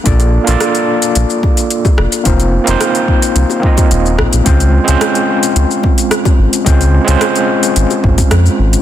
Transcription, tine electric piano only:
0.04 A#3 D4 F4 A4 D5
0.44 A#3 D4 F4
0.49 A4 D5
2.24 A#3 C4 D#4 F4 C5
2.64 A#3 C4 D#4
2.69 F4 C5
3.60 A#3 C4 D#4
3.65 F4 D#5
4.44 G#3 C4 C#4 F4 C5
4.84 G#3 C4 C#4
4.89 F4 C5
6.64 G#3 C4 C#4 F4 C5
7.04 G#3 C4 C#4
7.09 F4 C5

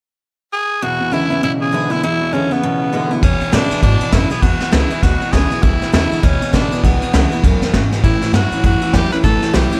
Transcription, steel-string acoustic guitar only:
0.82 E2
1.11 D3 G#3 B3 E4
1.30 B3 E4
1.43 B2
1.72 D3 G#3 B3 E4
1.90 B3 E4
2.03 E2
2.33 D3 G#3 B3 E4
2.51 B3 E4
2.63 B2
2.93 D3 G#3 B3 E4
3.11 B3 E4
3.52 D3 G#3 B3 E4
3.83 B2
4.12 D3 G#3 B3 E4
4.30 B3 E4
4.43 E2
4.72 D3 G#3 B3 E4
4.90 B3 E4
5.03 B2
5.33 D3 G#3 B3 E4
5.50 B3 E4
5.63 E2
5.92 D3 G#3 B3 E4
6.23 B2
6.53 D3 G#3 B3 E4
6.71 B3 E4
6.84 E2
7.13 D3 G#3 B3 E4
7.31 B3 E4
7.44 F#2
7.74 G#2
8.04 A2
8.33 E3 G3 C#4 E4
8.51 C#4 E4
8.64 E2
8.94 E3 G3 C#4 E4
9.12 C#4 E4
9.24 A2
9.53 E3 G3 C#4 E4
9.71 C#4 E4

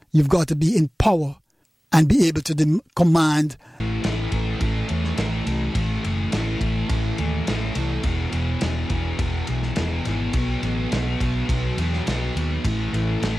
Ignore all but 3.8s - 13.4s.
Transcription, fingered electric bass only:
Already playing: A1
4.04 A1
4.32 A1
4.60 A1
4.90 E2
5.18 A1
5.46 C2
5.75 A1
6.05 F#1
6.33 A1
6.61 A1
6.89 A1
7.19 D#2
7.48 A1
7.76 C2
8.04 E1
8.33 E1
8.62 E1
8.90 E1
9.19 E1
9.49 B1
9.77 E1
10.07 G#1
10.34 B1
10.63 A1
10.92 B1
11.21 B1
11.49 B1
11.77 E2
12.07 B1
12.35 D#2
12.65 A1
12.93 A1
13.22 A1

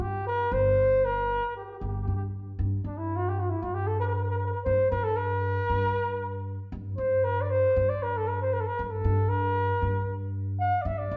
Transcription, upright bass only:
0.00 G2
0.52 G1
1.81 G1
2.07 G2
2.59 G2
2.84 G2
3.62 G2
4.66 G2
4.92 G2
5.70 G2
6.72 G2
6.98 G2
7.76 G2
8.79 G2
9.04 G2
9.82 G2
10.85 G2
11.11 G2

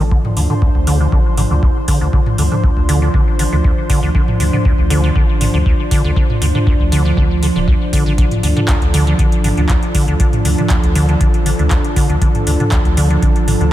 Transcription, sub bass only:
0.00 A1
0.37 D2
0.75 D2
1.12 A1
1.51 D2
2.01 D2
2.38 D2
2.77 D2
3.14 A1
3.52 D2
4.03 D2
4.40 D2
4.78 D2
5.16 A1
5.54 D2
6.04 D2
6.42 D2
6.80 D2
7.17 D2
7.56 D1
8.06 A1
8.43 D2
8.82 D2
9.19 A1
9.57 D2
10.08 D2
10.45 D2
10.83 D2
11.21 A1
11.59 D2
12.10 D2
12.47 D2
12.85 D2
13.22 A1
13.61 D2

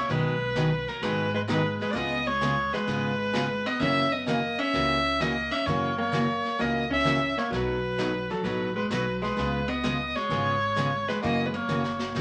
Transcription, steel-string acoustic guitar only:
0.10 B2 D#3 F#3 B3 D#4 G#4
0.56 B2 D#3 F#3 B3 D#4 G#4
1.03 B2 D#3 F#3 B3 D#4 G#4
1.48 B2 D#3 F#3 B3 D#4 G#4
1.95 C#3 G#3 B3 F4 G#4
2.41 C#3 G#3 B3 F4 G#4
2.87 C#3 G#3 B3 F4 G#4
3.33 C#3 G#3 B3 F4 G#4
3.80 C#3 E3 A#3 C#4 F#4
4.26 C#3 E3 A#3 C#4 F#4
4.73 C#3 E3 A#3 C#4 F#4
5.20 C#3 E3 A#3 C#4 F#4
5.66 C#3 E3 A#3 C#4 F#4
6.12 C#3 E3 A#3 C#4 F#4
6.59 C#3 E3 A#3 C#4 F#4
7.04 C#3 E3 A#3 C#4 F#4
7.52 B2 F#3 A3 D#4 F#4
7.98 B2 F#3 A3 D#4 F#4
8.45 B2 F#3 A3 D#4 F#4
8.91 B2 F#3 A3 D#4 F#4
9.37 C#3 G#3 B3 F4 G#4
9.84 C#3 G#3 B3 F4 G#4
10.30 C#3 G#3 B3 F4 G#4
10.76 C#3 G#3 B3 F4 G#4
11.23 C#3 E3 A#3 C#4 F#4
11.69 C#3 E3 A#3 C#4 F#4
12.16 C#3 E3 A#3 C#4 F#4

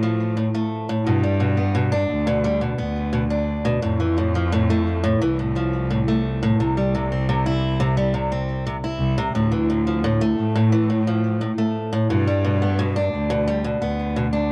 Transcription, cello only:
Already playing: A2
1.06 G2
2.10 D2
2.79 D2
3.83 F2
5.21 C2
6.58 C2
8.99 C2
9.34 D2
10.38 A2
12.10 G2
13.14 D2
13.81 D2

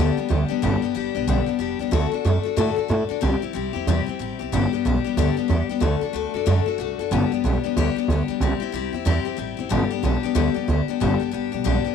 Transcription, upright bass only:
Already playing: D2
0.18 muted upright bass stroke
0.30 D2
0.51 muted upright bass stroke
0.63 G1
0.82 muted upright bass stroke
0.95 G1
1.15 B1
1.27 B1
1.48 muted upright bass stroke
1.59 F1
1.79 C#2
1.92 D2
2.13 muted upright bass stroke
2.25 F#2
2.45 muted upright bass stroke
2.57 A2
2.77 muted upright bass stroke
2.90 A2
3.10 muted upright bass stroke
3.22 C2
3.43 muted upright bass stroke
3.55 C2
3.75 E2
3.87 E2
4.07 muted upright bass stroke
4.19 A1
4.40 C2
4.52 G1
4.73 muted upright bass stroke
4.85 B1
5.05 muted upright bass stroke
5.17 D2
5.37 muted upright bass stroke
5.49 E2
5.69 muted upright bass stroke
5.81 D2
6.02 muted upright bass stroke
6.14 D2
6.34 F#2
6.47 F#2
6.66 muted upright bass stroke
6.79 C2
6.99 F#1
7.11 G1
7.31 muted upright bass stroke
7.44 B1
7.64 muted upright bass stroke
7.76 D2
7.96 muted upright bass stroke
8.08 D2
8.28 muted upright bass stroke
8.40 C2
8.60 muted upright bass stroke
8.73 C2
8.93 E2
9.06 E2
9.26 muted upright bass stroke
9.38 A1
9.59 F#1
9.71 G1
10.03 B1
10.24 muted upright bass stroke
10.35 D2
10.55 muted upright bass stroke
10.68 D2
10.88 muted upright bass stroke
11.01 G1
11.21 muted upright bass stroke
11.33 G1
11.53 B1
11.66 B1
11.85 muted upright bass stroke

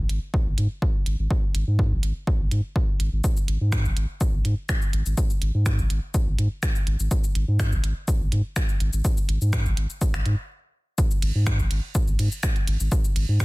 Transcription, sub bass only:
0.10 G#1
0.46 G#1
0.58 G#2
1.06 G#1
1.19 G#1
1.55 G#1
1.67 G#2
1.92 G#1
2.03 G#1
2.40 G#1
2.51 G#2
3.00 G#1
3.12 G#1
3.48 G#1
3.61 G#2
3.85 G#1
3.97 G#1
4.33 G#1
4.45 G#2
4.93 G#1
5.06 G#1
5.42 G#1
5.54 G#2
5.79 G#1
5.90 G#1
6.27 G#1
6.38 G#2
6.87 G#1
7.00 G#1
7.35 G#1
7.48 G#2
7.72 G#1
7.84 G#1
8.21 G#1
8.32 G#2
8.81 G#1
8.93 G#1
9.29 G#1
9.41 G#2
9.66 G#1
9.77 G#1
10.14 G#1
10.26 G#2
11.22 G#1
11.35 G#2
11.59 G#1
11.71 G#1
12.08 G#1
12.19 G#2
12.68 G#1
12.80 G#1
13.16 G#1
13.29 G#2

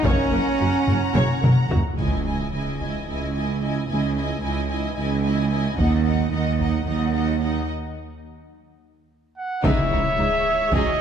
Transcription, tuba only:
0.04 F#1
0.32 F#1
0.60 F#1
0.88 F#1
1.15 F#1
1.43 F#1
1.70 F#1
1.98 C#2
2.52 C#2
3.07 C#2
3.89 C#2
4.43 C#2
4.97 C#2
5.77 D#2
6.31 D#2
6.86 D#2
9.64 C#2
9.92 C#2
10.19 C#2
10.73 C#2

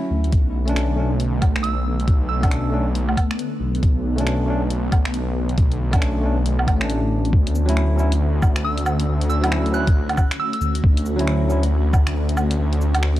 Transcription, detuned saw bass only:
0.11 D2
0.33 B1
1.42 B1
2.08 B1
3.60 B1
3.83 B1
4.92 B1
5.57 B1
6.67 A1
7.33 D2
8.42 D2
9.08 D2
10.61 D2
10.84 D2
11.93 D2
12.58 D2

